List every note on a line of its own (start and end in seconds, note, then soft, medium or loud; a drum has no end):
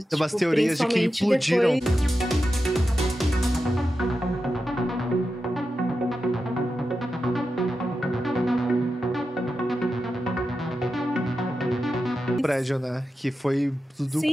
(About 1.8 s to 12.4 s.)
1.80 3.64 B2 medium
1.80 3.64 B3 medium
1.86 1.96 B2 medium
1.86 1.98 F#3 medium
1.86 1.98 B3 medium
1.86 1.98 F#4 medium
1.86 kick loud
1.86 closed hi-hat medium
1.86 ride medium
1.98 2.08 B1 medium
1.98 2.07 D4 loud
1.98 closed hi-hat medium
1.98 ride medium
2.08 2.20 B1 loud
2.08 closed hi-hat medium
2.08 open hi-hat loud
2.08 ride medium
2.20 2.31 F#3 medium
2.20 2.31 B3 medium
2.20 2.31 F#4 loud
2.20 closed hi-hat medium
2.20 ride medium
2.30 2.35 D3 medium
2.30 kick loud
2.30 snare loud
2.30 closed hi-hat loud
2.30 closed hi-hat medium
2.30 ride medium
2.43 2.53 B1 medium
2.43 2.61 F#3 medium
2.43 2.61 B3 medium
2.43 2.61 F#4 medium
2.43 closed hi-hat medium
2.43 ride medium
2.53 2.65 B1 loud
2.53 2.57 B3 loud
2.53 closed hi-hat medium
2.53 open hi-hat loud
2.53 ride medium
2.65 2.76 F#3 medium
2.65 2.69 F#3 medium
2.65 2.76 B3 medium
2.65 2.76 F#4 medium
2.65 snare medium
2.65 closed hi-hat medium
2.65 ride medium
2.75 2.82 A#2 loud
2.75 kick loud
2.75 snare soft
2.75 closed hi-hat medium
2.75 ride medium
2.87 2.97 B1 medium
2.87 2.93 A#3 medium
2.87 closed hi-hat medium
2.87 ride medium
2.98 3.10 B1 loud
2.98 3.08 D3 medium
2.98 3.10 F#3 medium
2.98 3.10 B3 medium
2.98 3.10 F#4 medium
2.98 snare loud
2.98 snare soft
2.98 closed hi-hat medium
2.98 open hi-hat loud
2.98 ride medium
3.10 closed hi-hat medium
3.10 ride medium
3.20 3.24 D3 medium
3.20 kick loud
3.20 snare loud
3.20 closed hi-hat medium
3.20 ride medium
3.32 3.42 B1 medium
3.32 3.50 F#3 medium
3.32 3.50 B3 medium
3.32 3.50 F#4 medium
3.32 closed hi-hat medium
3.32 ride medium
3.43 3.54 B1 loud
3.43 3.47 B3 loud
3.43 closed hi-hat medium
3.43 open hi-hat loud
3.43 ride medium
3.55 3.58 E3 loud
3.55 closed hi-hat medium
3.55 ride medium
3.65 12.38 B2 medium
3.65 3.72 B2 loud
3.65 3.77 F#3 medium
3.65 12.38 B3 medium
3.65 3.77 B3 medium
3.65 3.77 F#4 medium
3.65 sub drop medium
3.77 3.86 D4 loud
3.99 4.10 F#3 medium
3.99 4.08 B3 loud
3.99 4.10 B3 medium
3.99 4.10 F#4 medium
4.10 4.16 B2 loud
4.22 4.40 F#3 medium
4.22 4.34 F#3 medium
4.22 4.40 B3 medium
4.22 4.40 F#4 medium
4.32 4.36 B2 loud
4.44 4.50 C#3 medium
4.44 4.55 F#3 medium
4.44 4.55 B3 medium
4.44 4.55 F#4 medium
4.55 4.61 A#2 loud
4.67 4.75 D4 loud
4.77 4.84 B2 loud
4.77 4.89 F#3 medium
4.77 4.89 B3 medium
4.77 4.89 F#4 medium
4.89 4.98 B3 loud
4.99 5.23 B2 loud
5.11 5.29 F#3 medium
5.11 5.29 B3 medium
5.11 5.29 F#4 medium
5.22 5.28 F#3 medium
5.44 5.54 B2 medium
5.44 5.57 F#3 medium
5.44 5.57 B3 medium
5.44 5.57 F#4 medium
5.56 5.65 D4 loud
5.78 5.89 F#3 medium
5.78 5.89 B3 medium
5.78 5.89 F#4 medium
5.89 5.93 D3 medium
6.01 6.19 F#3 medium
6.01 6.19 B3 medium
6.01 6.19 F#4 medium
6.11 6.15 B3 loud
6.23 6.27 F#3 medium
6.23 6.34 F#3 medium
6.23 6.34 B3 medium
6.23 6.34 F#4 medium
6.34 6.40 A#2 loud
6.46 6.51 A#3 medium
6.56 6.66 D3 medium
6.56 6.68 F#3 medium
6.56 6.68 B3 medium
6.56 6.68 F#4 medium
6.79 6.82 D3 medium
6.90 7.08 F#3 medium
6.90 7.08 B3 medium
6.90 7.08 F#4 medium
7.01 7.05 B3 loud
7.13 7.16 E3 loud
7.23 7.30 B2 loud
7.23 7.36 F#3 medium
7.23 7.36 B3 medium
7.23 7.36 F#4 medium
7.35 7.44 D4 loud
7.58 7.69 F#3 medium
7.58 7.66 B3 loud
7.58 7.69 B3 medium
7.58 7.69 F#4 medium
7.68 7.75 B2 loud
7.80 7.98 F#3 medium
7.80 7.92 F#3 medium
7.80 7.98 B3 medium
7.80 7.98 F#4 medium
7.91 7.94 B2 loud
8.02 8.08 C#3 medium
8.02 8.13 F#3 medium
8.02 8.13 B3 medium
8.02 8.13 F#4 medium
8.13 8.19 A#2 loud
8.25 8.33 D4 loud
8.35 8.42 B2 loud
8.35 8.48 F#3 medium
8.35 8.48 B3 medium
8.35 8.48 F#4 medium
8.47 8.56 B3 loud
8.58 8.82 B2 loud
8.69 8.87 F#3 medium
8.69 8.88 B3 medium
8.69 8.87 F#4 medium
8.80 8.87 F#3 medium
9.02 9.12 B2 medium
9.02 9.15 F#3 medium
9.02 9.15 B3 medium
9.02 9.15 F#4 medium
9.14 9.23 D4 loud
9.37 9.48 F#3 medium
9.37 9.48 B3 medium
9.37 9.48 F#4 medium
9.47 9.51 D3 medium
9.59 9.77 F#3 medium
9.59 9.77 B3 medium
9.59 9.77 F#4 medium
9.70 9.74 B3 loud
9.81 9.85 F#3 medium
9.81 9.92 F#3 medium
9.81 9.93 B3 medium
9.81 9.93 F#4 medium
9.92 9.98 A#2 loud
10.04 10.10 A#3 medium
10.14 10.18 A#2 medium
10.26 10.32 A#2 medium
10.26 10.35 F#3 medium
10.26 10.35 B3 medium
10.26 10.35 F#4 loud
10.37 10.43 B1 medium
10.37 10.49 F#3 medium
10.37 10.49 B3 medium
10.37 10.49 F#4 medium
10.49 10.54 B2 medium
10.59 10.69 E3 loud
10.71 10.74 B2 medium
10.82 10.88 B2 loud
10.82 10.94 F#3 medium
10.82 10.94 B3 medium
10.82 10.94 F#4 medium
10.93 11.17 D4 loud
11.16 11.22 D3 loud
11.16 11.27 F#3 medium
11.16 11.27 B3 medium
11.16 11.27 F#4 medium
11.26 11.33 B2 loud
11.38 11.50 F#3 medium
11.38 11.56 F#3 medium
11.38 11.56 B3 medium
11.38 11.56 F#4 medium
11.49 11.53 B2 loud
11.60 11.66 C#3 medium
11.60 11.72 F#3 medium
11.60 11.72 B3 medium
11.60 11.72 F#4 medium
11.71 11.78 A#2 loud
11.83 11.92 D4 loud
11.93 12.00 B2 loud
11.93 12.06 F#3 medium
11.93 12.06 B3 medium
11.93 12.06 F#4 medium
12.05 12.14 B3 loud
12.16 12.38 B2 loud
12.28 12.38 F#3 medium
12.28 12.38 B3 medium
12.28 12.38 F#4 medium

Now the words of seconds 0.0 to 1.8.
Tem umas tipo, teorias de que implodiram depois...